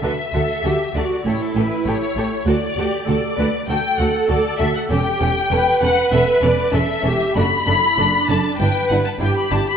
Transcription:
<<
  \new Staff \with { instrumentName = "Violin section" } { \time 4/4 \key d \major \tempo 4 = 98 e''4. d''8 cis''16 a'16 b'8 cis''4 | d''4 d''4 g''8 fis''8 d''8 e''16 fis''16 | g''4. fis''8 e''8 d''8 e''4 | b''4. a''8 g''8 fis''16 a''16 g''16 b''16 a''16 b''16 | }
  \new Staff \with { instrumentName = "Viola section" } { \time 4/4 \key d \major b'8 a'8 g'8 fis'8 e'2 | fis'8 g'8 a'8 b'8 a'2 | g'4 b'2 a'8 g'8 | fis'8 e'8 d'4 b'4 g'4 | }
  \new Staff \with { instrumentName = "Violin section" } { \time 4/4 \key d \major <fis' a'>8 <fis' a'>8 <fis' a'>8 <fis' a'>8 <g' a'>8 <g' a'>8 <g' a'>8 <g' a'>8 | <fis' a'>8 <fis' a'>8 <fis' a'>8 <fis' a'>8 <fis' a'>8 <fis' a'>8 <fis' a'>8 <fis' a'>8 | <cis' a'>8 <cis' a'>8 <cis' a'>8 <cis' a'>8 <cis' a'>8 <cis' a'>8 <cis' a'>8 <cis' a'>8 | <d' a'>8 <d' a'>8 <d' a'>8 <d' a'>8 <d' e'>8 <d' e'>8 <d' e'>8 <d' e'>8 | }
  \new Staff \with { instrumentName = "Cello section" } { \clef bass \time 4/4 \key d \major d8 d8 d8 d8 a,8 a,8 a,8 a,8 | d,8 d,8 d,8 d,8 d,8 d,8 d,8 d,8 | e,8 e,8 e,8 e,8 e,8 e,8 e,8 e,8 | fis,8 fis,8 fis,8 fis,8 g,8 g,8 g,8 g,8 | }
  \new Staff \with { instrumentName = "Double bass section" } { \clef bass \time 4/4 \key d \major d,8 d,8 d,8 d,8 a,,8 a,,8 a,,8 a,,8 | d,8 d,8 d,8 d,8 d,8 d,8 d,8 d,8 | e,,8 e,,8 e,,8 e,,8 e,,8 e,,8 e,,8 e,,8 | fis,,8 fis,,8 fis,,8 fis,,8 g,,8 g,,8 g,,8 g,,8 | }
>>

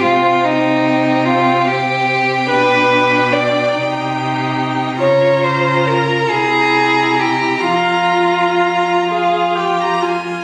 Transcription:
<<
  \new Staff \with { instrumentName = "Violin" } { \time 6/8 \key c \phrygian \tempo 4. = 47 g''2.~ | g''2. | bes''2.~ | bes''4. f''8 g''16 bes''16 aes''8 | }
  \new Staff \with { instrumentName = "Violin" } { \time 6/8 \key c \phrygian f'8 ees'4 f'8 g'4 | b'4 d''8 r4. | des''8 c''8 bes'8 aes'4 g'8 | f'2~ f'8 r8 | }
  \new Staff \with { instrumentName = "Viola" } { \time 6/8 \key c \phrygian c'2. | d'4. ees'4. | f'4. e'4. | f'4. aes'8 g'8 f'8 | }
  \new Staff \with { instrumentName = "Cello" } { \clef bass \time 6/8 \key c \phrygian c2. | b,4. c4. | des4. c4. | f,2~ f,8. r16 | }
>>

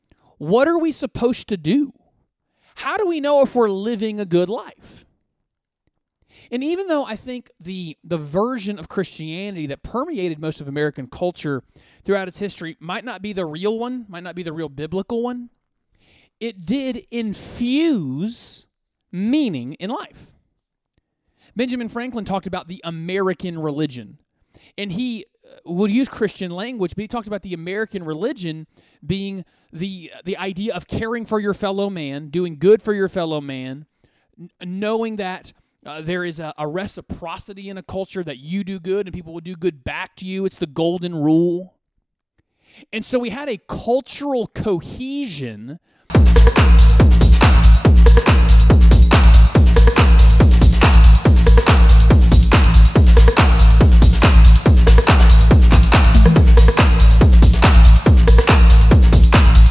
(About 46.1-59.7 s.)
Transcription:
<<
  \new Staff \with { instrumentName = "Sub bass" } { \clef bass \time 4/4 \tempo 4 = 141 r16 a,,16 a,,16 r8 a,,16 a,,16 a,,16 r16 a,,16 a,,16 r8 a,,16 a,,16 r16 | r16 a,,16 a,,16 r8 a,,16 a,,16 a,,16 r16 a,,16 a,,16 r8 a,,16 a,,16 r16 | r16 a,,16 a,,16 r8 a,,16 a,,16 a,,16 r16 a,,16 a,,16 r8 a,,16 a,,16 r16 | r16 a,,16 a,,16 r8 a,,16 a,,16 a,,16 r16 a,,16 a,,16 r8 a,,16 a,,16 r16 |
r16 a,,16 a,,16 r8 a,,16 a,,16 a,,16 r16 a,,16 a,,16 r8 a,,16 a,,16 r16 | r16 a,,16 a,,16 r8 a,,16 a,,16 a,,16 r16 a,,16 a,,16 r8 a,,16 a,,16 r16 | r16 a,,16 a,,16 r8 a,,16 a,,16 a,,16 r16 a,,16 a,,16 r8 a,,16 a,,16 r16 | r16 a,,16 a,,16 r8 a,,16 a,,16 a,,16 r16 a,,16 a,,16 r8 a,,16 a,,16 r16 | }
  \new DrumStaff \with { instrumentName = "Drums" } \drummode { \time 4/4 <hh bd tamb>16 <hh sn>16 <hh hho ss sn tamb>16 <hh ss tamb>16 <hc hh bd sn tamb>16 <hh tamb>16 <hho tamb>16 <hh tamb>16 <hh bd tamb>16 <hh sn tamb>16 <hh hho bd tamb>16 <hh sn tamb>16 <hc hh bd sn tamb>16 <hh tamb>16 <hh hho tamb>16 <hh tamb>16 | <hh bd tamb>16 <hh sn tamb>16 <hh hho ss tamb>16 <hh ss sn tamb>16 <hc hh bd sn tamb>16 <hh tamb>16 <hh hho tamb>16 <hh tamb>16 <hh bd tamb>16 <hh sn tamb>16 <hh hho bd tamb>16 <hh tamb>16 <hc hh bd sn tamb>16 <hh tamb>16 <hh hho tamb>16 <hh tamb>16 | <hh bd cymr tamb>16 <hh cymr sn>16 <hh hho cymr ss sn tamb>16 <hh cymr ss tamb>16 <hc hh bd sn tamb>16 <hh cymr tamb>16 <hho cymr tamb>16 <hh cymr tamb>16 <hh bd cymr tamb>16 <hh cymr sn tamb>16 <hh hho bd cymr tamb>16 <hh cymr sn tamb>16 <hc hh bd cymr sn tamb>16 <hh cymr tamb>16 <hh hho cymr tamb>16 <hh cymr tamb>16 | <hh bd cymr tamb>16 <hh cymr sn tamb>16 <hh hho cymr ss tamb>16 <hh cymr ss sn tamb>16 <hc hh bd cymr sn tamb>16 <hh cymr tamb>16 <hh hho cymr tamb>16 <hh cymr tamb>16 <hh bd cymr tamb>16 <hh cymr sn tamb>16 <hh hho bd cymr tamb>16 <hh cymr tamb>16 <hc hh bd cymr sn tamb>16 <hh cymr tamb>16 <hh hho cymr tamb>16 <hh cymr tamb>16 |
<hh bd cymr tamb>16 <hh cymr sn>16 <hh hho cymr ss sn tamb>16 <hh cymr ss tamb>16 <hc hh bd cymr sn tamb>16 <hh cymr tamb>16 <hho cymr tamb>16 <hh cymr tamb>16 <hh bd cymr tamb>16 <hh cymr sn tamb>16 <hh hho bd cymr tamb>16 <hh cymr sn tamb>16 <hc hh bd cymr sn tamb>16 <hh cymr tamb>16 <hh hho cymr tamb>16 <hh cymr tamb>16 | <hh bd cymr tamb>16 <hh cymr sn tamb>16 <hh hho cymr ss sn tamb>16 <hh cymr ss tamb>16 <hc hh bd cymr tamb>16 <hh cymr sn tamb>16 <hho cymr tamb>16 <hh cymr tamb>16 <hh bd cymr tamb>16 <hh cymr sn tamb>16 <hc hh hho bd cymr tamb>16 <hh cymr tamb>16 <hc hh bd cymr tamb>16 <hh cymr tamb>16 <hh hho cymr tamb tommh>16 <hh cymr ss tamb toml>16 | <cymc hh bd cymr tamb>16 <hh cymr sn>16 <hh hho cymr ss sn tamb>16 <hh cymr ss tamb>16 <hc hh bd cymr sn tamb>16 <hh cymr tamb>16 <hho cymr tamb>16 <hh cymr tamb>16 <hh bd cymr tamb>16 <hh cymr sn tamb>16 <hh hho bd cymr tamb>16 <hh cymr sn tamb>16 <hc hh bd cymr sn tamb>16 <hh cymr tamb>16 <hh hho cymr tamb>16 <hh cymr tamb>16 | <hh bd cymr tamb>16 <hh cymr sn tamb>16 <hh hho cymr ss tamb>16 <hh cymr ss sn tamb>16 <hc hh bd cymr sn tamb>16 <hh cymr tamb>16 <hh hho cymr tamb>16 <hh cymr tamb>16 <hh bd cymr tamb>16 <hh cymr sn tamb>16 <hh hho bd cymr tamb>16 <hh cymr tamb>16 <hc hh bd cymr sn tamb>16 <hh cymr tamb>16 <hh hho cymr tamb>16 <hh cymr tamb>16 | }
>>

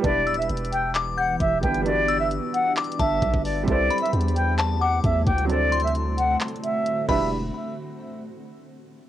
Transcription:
<<
  \new Staff \with { instrumentName = "Synth bell" } { \time 4/4 \key e \minor \tempo 4 = 132 r8 e'''4. d'''8 g'''8 r4 | r8 e'''4. d'''8 a''8 r4 | r8 b''4. a''8 d'''8 r4 | r8 c'''4. r4. b''8 |
r1 | }
  \new Staff \with { instrumentName = "Flute" } { \time 4/4 \key e \minor d''8. e''16 r8 g''8 r8 fis''8 e''8 g''8 | d''8. e''16 r8 fis''8 r8 e''4 d''8 | d''8. e''16 r8 g''8 r8 fis''8 e''8 g''8 | d''8. e''16 r8 fis''8 r8 e''4 e''8 |
r1 | }
  \new Staff \with { instrumentName = "Felt piano" } { \time 4/4 \key e \minor <g b d' e' b'>2.~ <g b d' e' b'>8 <g b d' e' b'>8 | <g b d' fis' b'>1 | <g c' e' a' c''>1 | <fis c' d' a' c''>2.~ <fis c' d' a' c''>8 <g d' e' b'>8 |
r1 | }
  \new Staff \with { instrumentName = "Ambient pad" } { \time 4/4 \key e \minor <e b d' g'>1 | <g fis' b'>1 | <c a e'>1 | <d c' fis'>2.~ <d c' fis'>8 r8 |
r1 | }
  \new Staff \with { instrumentName = "808-style bass" } { \clef bass \time 4/4 \key e \minor e,,8 d,,16 e,,16 e,,2 e,,8 g,,8~ | g,,4~ g,,16 r4 r16 g,,8 b,,16 g,,8. | c,8 r8 e,2 e,8 d,8~ | d,2 r4. e,,8~ |
e,,8 r2. r8 | }
  \new DrumStaff \with { instrumentName = "Drums" } \drummode { \time 4/4 \tuplet 3/2 { <hh bd>16 r16 r16 hh16 hh16 hh16 hh16 hh16 hh16 hh16 r16 r16 } <hc hh>4 <hh bd>8 <hh bd>16 hh16 | hh8 hh8 hh8 hh8 \tuplet 3/2 { <hc hh>16 hh16 hh16 <hh bd>16 r16 r16 } <hh bd>16 bd16 hho8 | \tuplet 3/2 { <hh bd>16 r16 r16 hh16 hh16 hh16 hh16 hh16 hh16 hh16 r16 r16 } <hc hh>4 <hh bd>8 <hh bd>16 hh16 | \tuplet 3/2 { hh16 r16 r16 hh16 hh16 hh16 } hh8 hh8 \tuplet 3/2 { <hc hh>16 hh16 hh16 hh16 r16 r16 } hh8 <cymc bd>8 |
r4 r4 r4 r4 | }
>>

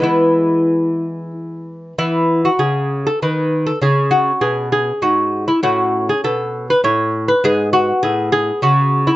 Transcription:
<<
  \new Staff \with { instrumentName = "Lute" } { \time 3/4 \key e \major \tempo 4 = 99 e'2 r4 | e'8. fis'16 gis'8. a'16 b'8. a'16 | gis'8 fis'8 gis'8 gis'8 fis'8. e'16 | fis'8. gis'16 a'8. b'16 cis''8. b'16 |
gis'8 fis'8 gis'8 gis'8 fis'8. e'16 | }
  \new Staff \with { instrumentName = "Lute" } { \clef bass \time 3/4 \key e \major << { <e gis b>2. | b2. | cis'2. | cis'2. |
b2. | } \\ { r2. | e4 cis4 dis4 | cis4 b,4 gis,4 | a,4 b,4 a,4 |
gis,4 a,4 cis4 | } >> }
>>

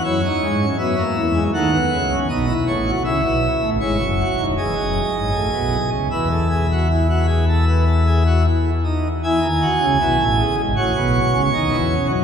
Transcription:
<<
  \new Staff \with { instrumentName = "Pipe organ" } { \time 4/4 \key b \dorian \tempo 4 = 79 << { cis''4 e''4 fis''4 dis''8 cis''8 | \key e \major e''4 cis''4 dis''2 | e''2.~ e''8 r8 | gis''2 cis''2 | } \\ { e'16 dis'8 cis'16 b16 ais8 gis16 a16 b8 cis'16 dis'16 e'8 fis'16 | e'4 e'8 fis'8 gis'2 | b'16 a'16 gis'16 fis'16 e'16 fis'16 gis'16 a'16 b'16 a'16 gis'16 fis'16 e'8 dis'8 | e'8 fis'8 e'8 gis'8 fis'4 dis'8 cis'8 | } >> }
  \new Staff \with { instrumentName = "Pipe organ" } { \clef bass \time 4/4 \key b \dorian <fis, fis>8 <gis, gis>8 <fis, fis>8 <e, e>8 <dis, dis>8 <cis, cis>8 <b,, b,>8 <a,, a,>8 | \key e \major <cis, cis>16 <b,, b,>8 <a,, a,>16 <gis,, gis,>16 <fis,, fis,>8 <dis,, dis,>16 <e,, e,>16 <fis,, fis,>8 <gis,, gis,>16 <a,, a,>16 <b,, b,>8 <cis, cis>16 | <e, e>2.~ <e, e>8 r8 | <e, e>16 <dis, dis>8 <cis, cis>16 <b,, b,>16 <a,, a,>8 <gis,, gis,>16 <a,, a,>16 <b,, b,>8 <cis, cis>16 <dis, dis>16 <e, e>8 <fis, fis>16 | }
>>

